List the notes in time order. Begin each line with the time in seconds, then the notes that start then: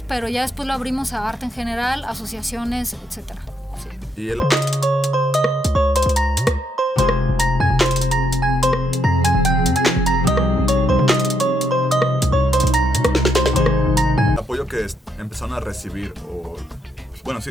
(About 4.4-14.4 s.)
4.41 C#3
4.52 D#5 D#6, snare, clap, closed hi-hat
4.57 closed hi-hat
4.62 closed hi-hat
4.67 closed hi-hat
4.73 closed hi-hat
4.82 C#5 C#6, closed hi-hat
5.04 closed hi-hat
5.13 C5 C6
5.34 D#5 D#6, closed hi-hat
5.44 cross-stick
5.64 C#2, closed hi-hat
5.75 C#2 C#5 C#6
5.96 C5 C6, closed hi-hat
6.02 C#2, closed hi-hat
6.09 closed hi-hat
6.16 A#5 A#6, closed hi-hat
6.37 C#3, closed hi-hat
6.47 C#2, cross-stick, closed hi-hat
6.78 C5 C6
6.96 F1 C3 F3 G#3 C4 G#4 C5 C6, closed hi-hat
7.00 F4 G#4
7.09 cross-stick
7.29 F1
7.39 A#5 A#6, closed hi-hat
7.60 F2 G#5 G#6
7.70 F1
7.80 C5 C6, snare, clap, closed hi-hat
7.86 closed hi-hat
7.91 closed hi-hat
7.96 closed hi-hat
8.01 closed hi-hat
8.11 A#5 A#6, closed hi-hat
8.32 closed hi-hat
8.42 G#5 G#6
8.63 C5 C6, closed hi-hat
8.73 cross-stick
8.93 closed hi-hat
9.04 F2 A#5 A#6
9.24 G#5 G#6, closed hi-hat
9.35 D#1
9.45 G5 G6, closed hi-hat
9.66 F2, closed hi-hat
9.76 G#5 G#6, closed hi-hat
9.86 snare, clap
9.96 F1
10.06 A#5 A#6, closed hi-hat
10.24 C2 C3 G3 D#4 D#6, closed hi-hat
10.28 D#4 G4 D#5
10.37 cross-stick
10.58 A#1
10.68 C#5 C#6, closed hi-hat
10.89 C2 C5 C6
10.99 C3
11.09 D#5 D#6, snare, clap, closed hi-hat
11.14 closed hi-hat
11.20 closed hi-hat
11.25 closed hi-hat
11.30 closed hi-hat
11.40 C#5 C#6, closed hi-hat
11.61 closed hi-hat
11.71 C5 C6
11.91 D#5 D#6, closed hi-hat
12.02 cross-stick
12.22 C2, closed hi-hat
12.32 C2 C#5 C#6
12.53 C5 C6, closed hi-hat
12.60 C2, closed hi-hat
12.67 closed hi-hat
12.74 A#5 A#6, closed hi-hat
12.94 C3, closed hi-hat
13.04 C2, cross-stick, closed hi-hat
13.15 snare
13.25 snare
13.35 C5 C6, snare, closed hi-hat
13.46 snare
13.53 G#1 C3 D#3 G#3 C5 C6, closed hi-hat
13.58 D#4 G#4
13.66 cross-stick
13.87 G#1
13.97 A#5 A#6, closed hi-hat
14.18 G#2 G#5 G#6
14.28 G#1